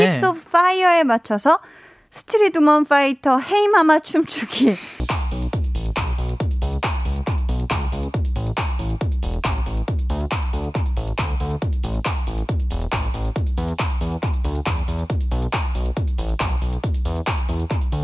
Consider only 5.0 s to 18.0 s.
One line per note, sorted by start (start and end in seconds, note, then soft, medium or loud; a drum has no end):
5.10 kick loud
5.10 clap loud
5.10 closed hi-hat medium
5.21 closed hi-hat medium
5.31 5.47 B1 medium
5.31 open hi-hat medium
5.42 closed hi-hat medium
5.53 kick loud
5.53 closed hi-hat medium
5.64 closed hi-hat soft
5.75 5.90 A1 medium
5.75 open hi-hat loud
5.86 closed hi-hat medium
5.97 6.12 B1 medium
5.97 kick loud
5.97 clap loud
5.97 closed hi-hat medium
6.08 closed hi-hat medium
6.18 6.34 B1 medium
6.18 open hi-hat medium
6.29 closed hi-hat medium
6.40 kick loud
6.40 closed hi-hat medium
6.51 closed hi-hat medium
6.62 6.77 C#2 loud
6.62 open hi-hat loud
6.73 closed hi-hat medium
6.84 kick loud
6.84 clap loud
6.84 closed hi-hat medium
6.94 closed hi-hat medium
7.05 7.21 C#2 medium
7.05 open hi-hat medium
7.16 closed hi-hat medium
7.27 kick loud
7.27 clap soft
7.27 closed hi-hat medium
7.38 closed hi-hat medium
7.49 7.64 B1 medium
7.49 open hi-hat loud
7.60 closed hi-hat medium
7.71 7.86 C#2 medium
7.71 kick loud
7.71 clap loud
7.71 closed hi-hat medium
7.81 closed hi-hat medium
7.92 8.08 C#2 medium
7.92 open hi-hat medium
8.03 closed hi-hat medium
8.14 kick loud
8.14 closed hi-hat medium
8.25 closed hi-hat medium
8.36 8.51 A1 medium
8.36 open hi-hat loud
8.47 closed hi-hat medium
8.58 kick loud
8.58 clap loud
8.58 closed hi-hat medium
8.68 closed hi-hat medium
8.79 8.95 A1 medium
8.79 open hi-hat medium
8.90 closed hi-hat medium
9.01 kick loud
9.01 closed hi-hat medium
9.12 closed hi-hat soft
9.23 9.38 E1 medium
9.23 open hi-hat loud
9.34 closed hi-hat medium
9.44 9.60 A1 medium
9.44 kick loud
9.44 clap loud
9.44 closed hi-hat medium
9.55 closed hi-hat medium
9.66 9.82 A1 medium
9.66 open hi-hat medium
9.77 closed hi-hat soft
9.88 kick loud
9.88 closed hi-hat medium
9.99 closed hi-hat medium
10.10 10.25 D2 loud
10.10 open hi-hat loud
10.21 closed hi-hat medium
10.31 kick loud
10.31 clap loud
10.31 closed hi-hat medium
10.42 closed hi-hat soft
10.53 10.69 D2 medium
10.53 open hi-hat medium
10.64 closed hi-hat soft
10.75 kick loud
10.75 clap soft
10.75 closed hi-hat medium
10.86 closed hi-hat soft
10.97 11.12 A1 medium
10.97 open hi-hat loud
11.08 closed hi-hat medium
11.18 11.34 D2 medium
11.18 kick loud
11.18 clap loud
11.18 closed hi-hat medium
11.29 closed hi-hat soft
11.40 11.56 D2 medium
11.40 open hi-hat medium
11.51 closed hi-hat soft
11.62 kick loud
11.62 closed hi-hat medium
11.62 shaker soft
11.73 closed hi-hat soft
11.84 11.99 A1 loud
11.84 open hi-hat loud
11.84 shaker medium
11.94 closed hi-hat medium
11.94 shaker soft
12.05 kick loud
12.05 clap loud
12.05 closed hi-hat medium
12.05 shaker soft
12.16 closed hi-hat medium
12.16 shaker soft
12.27 12.43 A1 medium
12.27 open hi-hat medium
12.27 shaker medium
12.38 closed hi-hat soft
12.38 shaker soft
12.49 kick loud
12.49 closed hi-hat medium
12.49 shaker soft
12.60 closed hi-hat medium
12.71 12.86 E1 medium
12.71 open hi-hat loud
12.71 shaker medium
12.81 closed hi-hat soft
12.81 shaker soft
12.92 13.08 A1 medium
12.92 kick loud
12.92 clap loud
12.92 closed hi-hat medium
12.92 shaker soft
13.03 closed hi-hat soft
13.03 shaker soft
13.14 13.30 A1 medium
13.14 open hi-hat medium
13.14 shaker medium
13.25 closed hi-hat soft
13.25 shaker soft
13.36 kick loud
13.36 closed hi-hat medium
13.36 shaker soft
13.47 closed hi-hat medium
13.58 13.73 E2 loud
13.58 open hi-hat loud
13.58 shaker medium
13.68 closed hi-hat medium
13.68 shaker soft
13.79 kick loud
13.79 clap loud
13.79 closed hi-hat medium
13.79 shaker soft
13.90 closed hi-hat medium
13.90 shaker soft
14.01 14.17 E2 medium
14.01 open hi-hat medium
14.01 shaker medium
14.12 closed hi-hat medium
14.12 shaker soft
14.23 kick loud
14.23 clap soft
14.23 closed hi-hat medium
14.23 shaker soft
14.34 closed hi-hat medium
14.44 14.60 D2 medium
14.44 open hi-hat loud
14.44 shaker medium
14.55 closed hi-hat medium
14.55 shaker soft
14.66 14.82 E2 medium
14.66 kick loud
14.66 clap loud
14.66 closed hi-hat medium
14.66 shaker soft
14.77 closed hi-hat medium
14.77 shaker soft
14.88 15.04 E2 medium
14.88 open hi-hat medium
14.88 shaker medium
14.99 closed hi-hat medium
14.99 shaker soft
15.10 kick loud
15.10 closed hi-hat loud
15.10 shaker soft
15.21 closed hi-hat medium
15.31 15.47 B1 loud
15.31 open hi-hat loud
15.31 shaker medium
15.42 closed hi-hat medium
15.42 shaker soft
15.53 kick loud
15.53 clap loud
15.53 closed hi-hat medium
15.53 shaker soft
15.64 closed hi-hat medium
15.64 shaker soft
15.75 15.91 B1 medium
15.75 open hi-hat medium
15.75 shaker medium
15.86 closed hi-hat medium
15.86 shaker soft
15.97 kick loud
15.97 closed hi-hat loud
15.97 shaker soft
16.08 closed hi-hat medium
16.18 16.34 A1 loud
16.18 open hi-hat loud
16.18 shaker medium
16.29 closed hi-hat medium
16.29 shaker soft
16.40 16.56 B1 loud
16.40 kick loud
16.40 clap loud
16.40 closed hi-hat medium
16.40 shaker soft
16.51 closed hi-hat medium
16.51 shaker soft
16.62 16.77 B1 medium
16.62 open hi-hat medium
16.62 shaker medium
16.73 closed hi-hat medium
16.73 shaker soft
16.84 kick loud
16.84 closed hi-hat loud
16.84 shaker soft
16.94 closed hi-hat medium
16.94 shaker soft
17.05 17.21 E2 loud
17.05 open hi-hat loud
17.05 shaker medium
17.16 closed hi-hat medium
17.16 shaker soft
17.27 kick loud
17.27 clap loud
17.27 closed hi-hat medium
17.27 shaker soft
17.38 closed hi-hat medium
17.38 shaker soft
17.49 17.64 E2 medium
17.49 open hi-hat medium
17.49 shaker medium
17.60 closed hi-hat medium
17.60 shaker soft
17.70 kick loud
17.70 clap soft
17.70 closed hi-hat loud
17.70 shaker soft
17.81 closed hi-hat medium
17.81 shaker soft
17.92 18.03 D2 medium
17.92 open hi-hat loud
17.92 shaker medium